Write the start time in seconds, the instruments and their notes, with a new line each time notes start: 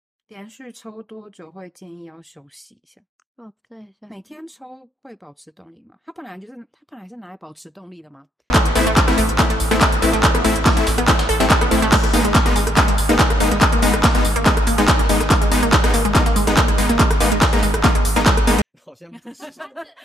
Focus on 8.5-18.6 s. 8.54 synth arpeggio sound A3, kick, clap, closed hi-hat, tambourine
8.65 sub bass A1, closed hi-hat
8.75 sub bass A1, supersaw synth A3 C4 E4, synth arpeggio sound B3, open hi-hat, tambourine
8.87 sub bass A1, synth arpeggio sound A3, closed hi-hat
8.97 kick, snare, clap, closed hi-hat, tambourine
9.08 sub bass A1, supersaw synth A3 C4 E4, synth arpeggio sound B3, cross-stick, snare, closed hi-hat
9.18 sub bass A1, synth arpeggio sound A3, open hi-hat, tambourine
9.29 sub bass A1, closed hi-hat
9.39 supersaw synth A3 C4 E4, synth arpeggio sound B3, kick, clap, closed hi-hat, tambourine
9.50 sub bass A1, synth arpeggio sound A3, closed hi-hat
9.60 sub bass A1, open hi-hat, tambourine
9.71 sub bass A1, supersaw synth A3 C4 E4, synth arpeggio sound B3, cross-stick, closed hi-hat
9.81 synth arpeggio sound A3, kick, snare, clap, closed hi-hat, tambourine
9.92 sub bass A1, closed hi-hat
10.02 sub bass A1, supersaw synth A3 C4 E4, synth arpeggio sound B3, open hi-hat, tambourine
10.13 sub bass A1, synth arpeggio sound A3, snare, closed hi-hat
10.23 kick, clap, closed hi-hat, tambourine
10.34 sub bass A1, synth arpeggio sound B3, cross-stick, closed hi-hat
10.44 sub bass A1, supersaw synth A3 C4 E4, synth arpeggio sound A3, open hi-hat, tambourine
10.56 sub bass A1, closed hi-hat
10.66 synth arpeggio sound B3, kick, snare, clap, closed hi-hat, open hi-hat
10.77 sub bass A1, supersaw synth A3 C4 E4, synth arpeggio sound A3, closed hi-hat
10.87 sub bass A1, snare, open hi-hat, tambourine
10.98 sub bass A1, synth arpeggio sound B3, cross-stick, closed hi-hat
11.08 supersaw synth A3 C4 E4, synth arpeggio sound A3, kick, clap, closed hi-hat, tambourine
11.19 sub bass A1, snare, closed hi-hat, tambourine
11.29 sub bass A1, synth arpeggio sound A4, open hi-hat
11.40 sub bass A1, synth arpeggio sound G3, supersaw synth A3 C4 E4, closed hi-hat, tambourine
11.50 kick, snare, clap, closed hi-hat, tambourine
11.61 sub bass A1, synth arpeggio sound B3, cross-stick, closed hi-hat
11.71 sub bass A1, supersaw synth A3 C4 E4, synth arpeggio sound A3, open hi-hat, tambourine
11.82 sub bass A1, synth arpeggio sound A3, snare, closed hi-hat
11.92 synth arpeggio sound G#3, kick, clap, closed hi-hat, crash, tambourine
12.04 sub bass G#1, cross-stick, closed hi-hat
12.13 sub bass G#1, supersaw synth G#3 B3 D#4, synth arpeggio sound A#3, open hi-hat, tambourine
12.25 sub bass G#1, synth arpeggio sound G#3, closed hi-hat
12.35 kick, snare, clap, closed hi-hat, tambourine
12.46 sub bass G#1, supersaw synth G#3 B3 D#4, synth arpeggio sound A#3, snare, closed hi-hat
12.56 sub bass G#1, synth arpeggio sound G#3, open hi-hat, tambourine
12.67 sub bass G#1, cross-stick, closed hi-hat
12.77 supersaw synth G#3 B3 D#4, synth arpeggio sound A#3, kick, clap, closed hi-hat, tambourine
12.88 sub bass G#1, synth arpeggio sound G#3, closed hi-hat
12.98 sub bass G#1, open hi-hat, tambourine
13.09 sub bass G#1, supersaw synth G#3 B3 D#4, synth arpeggio sound A#3, closed hi-hat
13.19 synth arpeggio sound G#3, kick, snare, clap, closed hi-hat, tambourine
13.30 sub bass G#1, cross-stick, closed hi-hat
13.40 sub bass G#1, supersaw synth G#3 B3 D#4, synth arpeggio sound A#3, open hi-hat, tambourine
13.51 sub bass G#1, synth arpeggio sound G#3, snare, closed hi-hat
13.61 kick, clap, closed hi-hat, tambourine
13.72 sub bass G#1, synth arpeggio sound A#3, closed hi-hat
13.82 sub bass G#1, supersaw synth G#3 B3 D#4, synth arpeggio sound G#3, open hi-hat, tambourine
13.94 sub bass G#1, cross-stick, closed hi-hat
14.04 synth arpeggio sound A#3, kick, snare, clap, closed hi-hat, open hi-hat
14.15 sub bass G#1, synth arpeggio sound G#3, supersaw synth G#3 B3 D#4, closed hi-hat
14.25 sub bass G#1, open hi-hat, tambourine
14.36 sub bass G#1, synth arpeggio sound A#3, closed hi-hat
14.46 synth arpeggio sound G#3, supersaw synth G#3 B3 D#4, kick, clap, closed hi-hat, tambourine
14.57 sub bass G#1, cross-stick, closed hi-hat
14.67 sub bass G#1, synth arpeggio sound A#3, open hi-hat, tambourine
14.78 sub bass G#1, synth arpeggio sound G#3, supersaw synth G#3 B3 D#4, snare, closed hi-hat
14.88 kick, snare, clap, closed hi-hat, tambourine
14.99 sub bass G#1, synth arpeggio sound A#3, closed hi-hat
15.09 sub bass G#1, synth arpeggio sound G#3, supersaw synth G#3 B3 D#4, open hi-hat, tambourine
15.20 sub bass G#1, cross-stick, snare, closed hi-hat
15.30 synth arpeggio sound A#3, kick, clap, closed hi-hat, tambourine
15.41 sub bass G#1, synth arpeggio sound G#3, closed hi-hat
15.52 sub bass G#1, supersaw synth G#3 B3 D#4, open hi-hat, tambourine
15.63 sub bass G#1, synth arpeggio sound A#3, closed hi-hat
15.73 synth arpeggio sound G#3, kick, snare, clap, closed hi-hat, tambourine
15.84 sub bass G#1, supersaw synth G#3 B3 D#4, cross-stick, snare, closed hi-hat
15.94 sub bass G#1, synth arpeggio sound A#3, open hi-hat, tambourine
16.05 sub bass G#1, synth arpeggio sound G#3, closed hi-hat
16.15 supersaw synth G#3 B3 D#4, kick, clap, closed hi-hat, tambourine
16.26 sub bass G#1, synth arpeggio sound A#3, closed hi-hat
16.36 sub bass G#1, synth arpeggio sound G#3, open hi-hat, tambourine
16.47 sub bass G#1, supersaw synth G#3 B3 D#4, cross-stick, closed hi-hat
16.57 synth arpeggio sound A#3, kick, snare, clap, closed hi-hat, tambourine
16.68 sub bass G#1, synth arpeggio sound G#3, closed hi-hat
16.78 sub bass G#1, supersaw synth G#3 B3 D#4, open hi-hat, tambourine
16.89 sub bass G#1, synth arpeggio sound A#3, snare, closed hi-hat
16.99 synth arpeggio sound G#3, kick, clap, closed hi-hat, tambourine
17.11 sub bass G#1, cross-stick, closed hi-hat
17.20 sub bass G#1, supersaw synth G#3 B3 D#4, synth arpeggio sound A#3, open hi-hat, tambourine
17.32 sub bass G#1, synth arpeggio sound G#3, closed hi-hat
17.42 kick, snare, clap, closed hi-hat, open hi-hat
17.53 sub bass G#1, supersaw synth G#3 B3 D#4, synth arpeggio sound A#3, closed hi-hat
17.63 sub bass G#1, synth arpeggio sound G#3, open hi-hat, tambourine
17.74 sub bass G#1, cross-stick, closed hi-hat
17.84 supersaw synth G#3 B3 D#4, synth arpeggio sound A#3, kick, clap, closed hi-hat, tambourine
17.95 sub bass G#1, synth arpeggio sound G#3, closed hi-hat
18.05 sub bass G#1, open hi-hat, tambourine
18.16 sub bass G#1, supersaw synth G#3 B3 D#4, synth arpeggio sound A#3, snare, closed hi-hat
18.26 synth arpeggio sound G#3, kick, snare, clap, closed hi-hat, tambourine
18.37 sub bass G#1, cross-stick, closed hi-hat
18.47 sub bass G#1, supersaw synth G#3 B3 D#4, synth arpeggio sound A#3, open hi-hat, tambourine
18.58 sub bass G#1, synth arpeggio sound G#3, snare, closed hi-hat